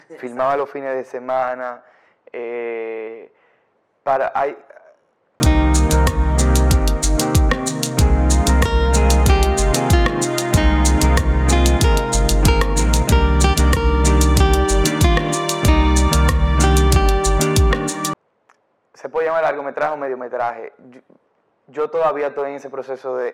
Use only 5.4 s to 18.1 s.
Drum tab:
HH |x--xx--xxx-xx--x|x--xx--xxx-xx--x|x--xx--xxx-xxx-x|x--xx--xxx-xx--x|
SH |x-xxx-xxx-xxx-xx|x-xxx-xxx-xxx-xx|x-xxx-xxx-xxx-xx|x-xxx-xxx-xxx-xx|
SD |----r--------r--|----r--------r--|----r--------r--|----r--------r--|
BD |o---o---o---o---|o---o---o---o---|o---o---o---o---|o---o---o---o---|

HH |x--xx--xxx-xx--x|
SH |x-xxx-xxx-xxx-xx|
SD |----r--------r--|
BD |o---o---o---o---|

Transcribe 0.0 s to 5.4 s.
Filmaba los fines de semana. Eh, para, hay,